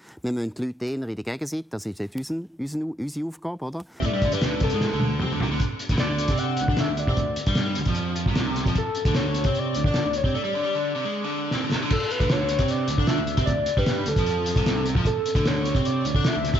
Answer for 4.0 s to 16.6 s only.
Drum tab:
CC |----------------|----------------|----------------|----------------|
HH |x-xxx-xx--------|x-xxx-xxx-x-x-x-|x-xxx-xxx-x-x-xx|x-xxx-xxx-x-x-x-|
SD |----o---o-------|----o-------o---|----o-------o-o-|----o-------o---|
T1 |----------o-----|----------------|----------------|----------------|
T2 |------------o---|----------------|----------------|----------------|
FT |--------------o-|----------------|----------------|----------------|
BD |o-o---o---------|o--o---o---o---o|o--o---o---o---o|o--o---o---o---o|

CC |----------------|x---------------|----------------|----------------|
HH |----------------|--xxx-xxx-x-x-xx|x-x-x-xxx-xxx-x-|x-xxx-xxx-x-x-xx|
SD |------------o-o-|----o-------o---|----o-------o---|----o-------o-o-|
T1 |----------------|----------------|----------------|----------------|
T2 |----------------|----------------|----------------|----------------|
FT |----------------|----------------|----------------|----------------|
BD |----------------|o--o---o---o---o|o--o---o---o---o|o--o---o---o---o|